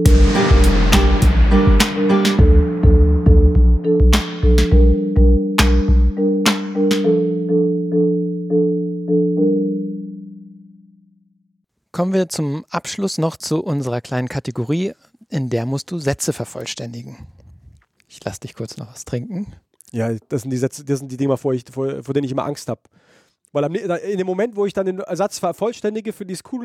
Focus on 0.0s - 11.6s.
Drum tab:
HH |x---x---x---x---|----------------|----------------|----------------|
CP |------x-----x---|------------x---|------x-----x---|----------------|
SD |------o-----o--o|------------o--o|------o-----o--o|----------------|
BD |o--o--o-o-------|o--o--o-o--o--o-|o--o--o-o-------|----------------|

HH |----------------|
CP |----------------|
SD |----------------|
BD |----------------|